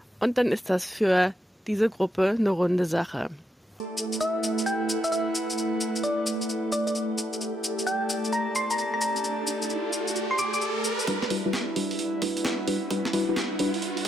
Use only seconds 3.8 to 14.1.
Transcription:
Already playing: A3 E4 G4 A4 D5 A5
3.84 B4 F#5
3.98 shaker
4.13 shaker
4.21 E5, shaker
4.44 shaker
4.59 shaker
4.66 G5, shaker
4.89 shaker
5.04 E5, shaker
5.12 E5, shaker
5.35 shaker
5.50 shaker
5.58 shaker
5.81 shaker
5.96 shaker
6.04 D5, shaker
6.27 shaker
6.42 shaker
6.49 shaker
6.72 D5, shaker
6.87 D5, shaker
6.95 shaker
7.18 G4, shaker
7.31 D5, shaker
7.40 A5, riser, shaker
7.64 shaker
7.79 shaker
7.87 G5, shaker
8.10 shaker
8.25 shaker
8.33 A#5, shaker
8.55 C6, shaker
8.70 A#5, shaker
8.78 A#5, shaker
8.94 A#5
9.01 A#5, shaker
9.16 shaker
9.24 shaker
9.47 shaker
9.62 shaker
9.70 shaker
9.93 shaker
10.08 shaker
10.16 shaker
10.31 C6
10.39 D6, shaker
10.54 D6, shaker
10.62 shaker
10.84 shaker
11.00 shaker
11.07 G3 D4 E4 F#4 B4, kick, closed hi-hat, riser
11.15 B4
11.22 snare
11.30 G3 D4 E4 F#4 B4, open hi-hat
11.45 G3 D4 E4 F#4 B4
11.53 snare, closed hi-hat
11.76 G3 D4 E4 F#4 B4 F#5, open hi-hat
11.91 open hi-hat
11.99 closed hi-hat
12.22 G3 D4 E4 F#4 B4, kick, open hi-hat
12.37 closed hi-hat
12.45 snare, closed hi-hat
12.68 G3 D4 E4 F#4 B4, open hi-hat
12.90 G3 D4 E4 F#4 B4, kick, closed hi-hat
13.05 snare
13.13 G3 D4 E4 F#4 B4, open hi-hat
13.28 G3 D4 E4 F#4 B4
13.36 snare, closed hi-hat
13.59 G3 D4 E4 F#4 B4, open hi-hat
13.74 open hi-hat
13.82 closed hi-hat
13.97 open hi-hat

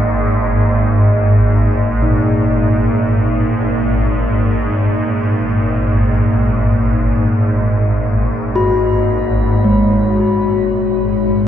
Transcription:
Already playing: G#1 G#2 A#3 G#4 D#5
2.02 A#2
8.55 F#4
9.64 G#1 G#2 G#3

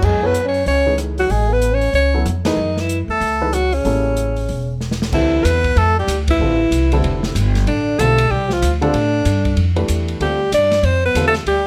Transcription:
Already playing: F#3 B3 E4 A4 C#5
0.02 F#2 G#3 G#4, kick, crash
0.23 F#3 B3 E4 A4 B4 C#5
0.34 closed hi-hat
0.45 C#4 C#5
0.54 open hi-hat
0.66 C#2 C#4 C#5, open hi-hat
0.87 E3 A3 D#4 G#4 B4
0.98 cross-stick, closed hi-hat
1.18 F#3 F#4, open hi-hat
1.29 A1 G#3 G#4, open hi-hat
1.51 B3 B4
1.62 closed hi-hat
1.72 C#4 C#5
1.81 open hi-hat
1.93 C#2 C#4 C#5, open hi-hat
2.14 F#3 B3 E4 A4 C#5
2.25 F2, cross-stick, closed hi-hat
2.45 D#3 E3 A3 D#4 G#4 B4, snare, ride
2.57 F#2
2.77 E3 E4, snare
2.89 closed hi-hat
3.08 E2 A3 A4
3.20 C#2, open hi-hat
3.41 E3 A3 D#4 G#4 B4
3.53 F#3 F#4, cross-stick, closed hi-hat
3.72 C#3 C#4, open hi-hat
3.85 A1 G3 A#3 C#4 E4 A4, open hi-hat
4.17 closed hi-hat
4.36 open hi-hat
4.49 E1, open hi-hat
4.81 snare
4.91 snare
5.02 snare
5.12 D2 D3 E3 G3 C4 E4 A4, kick, crash
5.44 E2 B3 B4, hi-hat pedal, ride
5.64 kick, ride
5.76 F2 A3 A4, ride
5.98 G3 G4
6.07 D2, hi-hat pedal, ride
6.28 E3 E4, kick, ride
6.40 A1 D3 G3 C4 F4 A4
6.71 C2, hi-hat pedal, ride
6.92 D3 G3 C4 E4 A4, ride
7.02 F1, ride
7.23 snare
7.35 G1, hi-hat pedal, ride
7.55 snare, ride
7.66 A1 D3 D4, ride
7.98 B1 D3 G3 A3 C4 F4 A4, hi-hat pedal, ride
8.18 ride
8.29 C2 G3 G4
8.50 F3 F4, snare
8.62 D2, hi-hat pedal, ride
8.81 D3 G3 C4 D4 F4 A4, ride
8.94 A2, ride
9.25 G2, hi-hat pedal, ride
9.45 kick, ride
9.56 F2, ride
9.76 E3 A3 D4 G4 B4, ride
9.88 E2, hi-hat pedal, ride
10.08 ride
10.20 D2 D3 G3 C4 F4 G4 A4, ride
10.52 G2 D4 D5, hi-hat pedal, ride
10.72 snare, ride
10.83 F2 C4 C5, ride
11.05 B3 B4
11.15 E2 D3 G3 C4 F4 A4, hi-hat pedal, ride
11.27 A3 A4
11.34 snare, ride
11.46 D2 G3 G4, ride

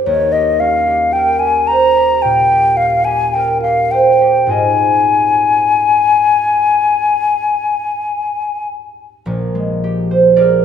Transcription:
Already playing: D#4 G4 A#4 C5
0.05 D#2 C#5
0.32 G4 D#5
0.60 C#4 F5
0.87 G4
1.13 A#4 G5
1.39 G4 G#5
1.68 C5 A#5
1.97 G4
2.22 A#2 G5
2.52 G4
2.77 C#4 F5
3.05 G4 G#5
3.34 A#4 G5
3.62 G4 F5
3.91 C5 G5
4.21 G4
4.46 G#2 C4 F4 G#4 D#5 G#5
9.26 A#1 A#2
9.55 G#3
9.84 G4
10.11 C5
10.36 G#4 A#4 D5

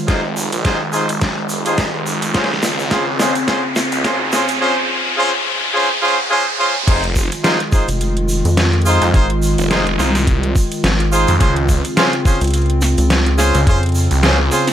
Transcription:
Already playing: D#3 G#3 F4, riser
0.08 F1 D#4 F4 G#4 C5, kick, snare, closed hi-hat, shaker
0.37 shaker
0.52 A#1, closed hi-hat, shaker
0.65 D#4 F4 G#4 C5, kick, snare, closed hi-hat, shaker
0.81 F1
0.93 D#4 F4 G#4 C5, shaker
1.09 closed hi-hat, shaker
1.21 kick, snare, closed hi-hat, shaker
1.37 F1
1.49 shaker
1.65 D#4 F4 G#4 C5, closed hi-hat, shaker
1.78 F1, kick, snare, closed hi-hat, shaker
1.94 F1
2.07 shaker
2.22 closed hi-hat, shaker
2.34 C#2 C#3 C4 C#4 F4 G#4 C5, kick, snare, closed hi-hat, shaker
2.44 snare
2.54 snare
2.63 snare, shaker
2.79 shaker
2.91 C#4 F4 G#4 C5, kick, snare, closed hi-hat, shaker
3.19 F2 C#4 F4 G#4 C5, snare, shaker
3.35 closed hi-hat, shaker
3.48 C#4 F4 G#4 C5, kick, snare, closed hi-hat, shaker
3.76 snare, shaker
3.92 C#2, closed hi-hat, shaker
4.04 G#1 C#4 F4 G#4 C5, kick, snare, closed hi-hat, shaker
4.32 C#4 F4 G#4 C5, snare, shaker
4.48 closed hi-hat, shaker
4.61 C#4 F4 G#4 C5
5.17 C#4 F4 G#4 C5
5.74 C#4 F4 G#4 C5
6.02 C#4 F4 G#4 C5
6.31 C#4 F4 G#4 C5
6.59 C#4 F4 G#4 C5
6.87 F1 D#3 G#3 D#4 F4 G#4 C5, kick, closed hi-hat, crash, shaker
7.04 closed hi-hat
7.16 kick, shaker
7.32 closed hi-hat, shaker
7.44 D#4 F4 G#4 C5, snare, closed hi-hat, shaker
7.60 closed hi-hat
7.72 D#4 F4 G#4 C5, kick, shaker
7.88 F1, closed hi-hat, shaker
8.01 closed hi-hat, shaker
8.17 closed hi-hat
8.29 shaker
8.45 F2, closed hi-hat, shaker
8.57 snare, closed hi-hat, shaker
8.73 closed hi-hat
8.82 closed hi-hat
8.86 D#4 F4 G#4 C5, shaker
8.91 closed hi-hat
9.02 F2, closed hi-hat, shaker
9.14 G#1 D#4 F4 G#4 C5, kick, closed hi-hat, shaker
9.30 closed hi-hat
9.42 shaker
9.58 F1, closed hi-hat, shaker
9.71 D#4 F4 G#4 C5, snare, closed hi-hat, shaker
9.87 closed hi-hat
9.99 C2 D#4 F4 G#4 C5, snare, shaker
10.15 snare, closed hi-hat, shaker
10.27 kick, closed hi-hat, shaker
10.43 closed hi-hat
10.56 kick, shaker
10.72 closed hi-hat, shaker
10.84 G#1, snare, closed hi-hat, shaker
11.00 closed hi-hat
11.12 D#4 F4 G#4 C5, shaker
11.28 F2, closed hi-hat, shaker
11.40 C#2 C#3 C4 C#4 F4 G#4 C5, kick, closed hi-hat, shaker
11.56 closed hi-hat
11.69 kick, shaker
11.85 closed hi-hat, shaker
11.97 C#4 F4 G#4 C5, snare, closed hi-hat, shaker
12.13 closed hi-hat
12.25 C#4 F4 G#4 C5, kick, shaker
12.41 C#2, closed hi-hat, shaker
12.44 closed hi-hat
12.47 closed hi-hat
12.51 closed hi-hat
12.54 closed hi-hat, shaker
12.58 closed hi-hat
12.66 closed hi-hat
12.70 closed hi-hat
12.81 snare, shaker
12.98 C#2, closed hi-hat, shaker
13.10 snare, closed hi-hat, shaker
13.26 closed hi-hat
13.38 C#4 F4 G#4 C5, snare, shaker
13.54 C#2, closed hi-hat, shaker
13.67 F2 C#4 F4 G#4 C5, kick, closed hi-hat, shaker
13.83 closed hi-hat
13.86 closed hi-hat
13.89 closed hi-hat
13.92 closed hi-hat, shaker
13.95 closed hi-hat
13.99 closed hi-hat
14.03 closed hi-hat
14.07 closed hi-hat
14.11 C#2, closed hi-hat, shaker
14.23 C#4 F4 G#4 C5, snare, closed hi-hat, shaker
14.52 C#4 F4 G#4 C5, snare, shaker
14.67 snare, closed hi-hat, shaker

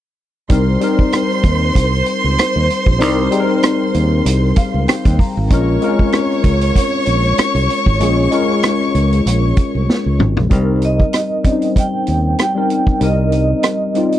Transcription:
0.49 C2 G3 C4 D#4 A#4 C5 C6, kick, closed hi-hat
0.80 G3 C4 D#4 A#4, closed hi-hat
0.99 kick
1.12 cross-stick, closed hi-hat
1.30 cross-stick
1.44 D#2, kick, closed hi-hat
1.75 C2, kick, closed hi-hat
2.06 closed hi-hat
2.24 C#2
2.38 cross-stick, closed hi-hat
2.56 D#2
2.70 closed hi-hat
2.86 A#1, kick
2.99 C2 G3 C4 D#4 A#4, closed hi-hat
3.30 G3 C4 D#4 G#4, closed hi-hat
3.40 A#4
3.63 cross-stick, closed hi-hat
3.94 D#2, closed hi-hat
4.25 C2, closed hi-hat
4.56 F5, kick, closed hi-hat
4.74 C#2
4.88 G5, cross-stick, closed hi-hat
5.05 D#2, kick, closed hi-hat
5.19 A#5, kick, open hi-hat
5.37 G#1
5.50 A#1 G#3 C#4 F4 A#4 C#5 C#6, kick, closed hi-hat
5.81 G#3 C4 F4 A#4, closed hi-hat
5.89 C#4
5.99 kick
6.12 cross-stick, closed hi-hat
6.31 cross-stick
6.44 C#2, kick, closed hi-hat
6.61 closed hi-hat
6.75 kick, closed hi-hat
7.06 A#1, closed hi-hat
7.38 muted fingered electric bass stroke, cross-stick, closed hi-hat
7.55 C2, closed hi-hat
7.70 closed hi-hat
7.86 G#1, kick
8.00 A#1 G#3 C#4 F4 G#4, closed hi-hat
8.31 G#3 C#4 F4 A#4, closed hi-hat
8.63 cross-stick, closed hi-hat
8.81 cross-stick
8.95 C#2, closed hi-hat
9.12 closed hi-hat
9.26 A#1, closed hi-hat
9.56 kick, closed hi-hat
9.75 C2
9.89 snare
10.06 C#2
10.19 G#1, mid tom
10.37 A#1, floor tom
10.49 C2 G3 C4 D#4 A#4, kick, closed hi-hat
10.82 D#5, closed hi-hat
11.00 kick
11.13 cross-stick, closed hi-hat
11.44 G3 C4 C#4 C5, kick, closed hi-hat
11.52 D#4
11.62 closed hi-hat
11.76 G5, kick, closed hi-hat
12.07 D#2, closed hi-hat
12.38 G5, cross-stick, closed hi-hat
12.55 G3 C4 D#4 A#4
12.70 closed hi-hat
12.87 kick
13.00 C2 G3 C4 D#4 A#4, closed hi-hat
13.04 D#5
13.32 D#5, closed hi-hat
13.63 cross-stick, closed hi-hat
13.94 G3 C4 D#4 F4, closed hi-hat
14.12 closed hi-hat

